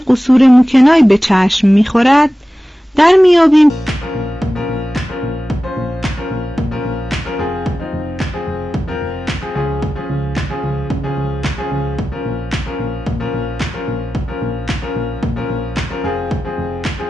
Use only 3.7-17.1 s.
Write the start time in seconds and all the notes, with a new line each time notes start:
Already playing: A#1 F3 C#4 A#4
3.88 kick, clap
4.01 F3 C#4 A#4
4.15 A#1
4.42 A#2, kick
4.55 F3 C#4 A#4
4.69 A#1
4.96 kick, clap
5.09 F3 C#4 A#4
5.23 A#1
5.50 kick
5.63 F3 C#4 C5
5.77 A#1
6.04 kick, clap
6.17 F3 C#4 A#4
6.31 A#1
6.58 A#2, kick
6.71 F3 C#4 A#4
6.85 A#1
7.12 kick, clap
7.25 F3 C#4 A#4
7.39 F1 F3 C4 G#4
7.66 kick
7.80 F3 C4 D#4
7.93 F1
8.20 kick, clap
8.34 F3 C4 G#4
8.47 F1
8.74 F2, kick
8.88 F3 C4 A#4
9.01 F1
9.28 kick, clap
9.42 F3 C4 G#4
9.55 C#2 F3 C#4 G#4
9.82 kick
9.95 F3 C#4 G#4
10.10 C#2
10.36 kick, clap
10.50 F3 C#4 G#4
10.64 C#2
10.90 C#3, kick
11.04 F3 C#4 G#4
11.18 C#2
11.44 kick, clap
11.58 F3 C#4 G#4
11.72 C#2
11.99 kick
12.12 F3 C#4 A#4
12.25 A#1
12.53 kick, clap
12.66 F3 C#4 A#4
12.80 A#1
13.06 A#2, kick
13.20 F3 C#4 A#4
13.34 A#1
13.60 kick, clap
13.74 F3 C#4 A#4
13.88 A#1
14.15 kick
14.28 F3 C#4 A#4
14.42 A#1
14.69 kick, clap
14.82 F3 C#4 A#4
14.96 A#1
15.23 A#2, kick
15.36 F3 C#4 A#4
15.50 A#1
15.77 kick, clap
15.90 F3 C#4 A#4
16.04 F1 F3 C4 G#4
16.31 kick
16.45 F3 C4 G#4
16.58 F1
16.85 kick, clap
16.99 F3 C4 G#4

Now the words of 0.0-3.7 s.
قصور موکنای به چشم می‌خورد در میابیم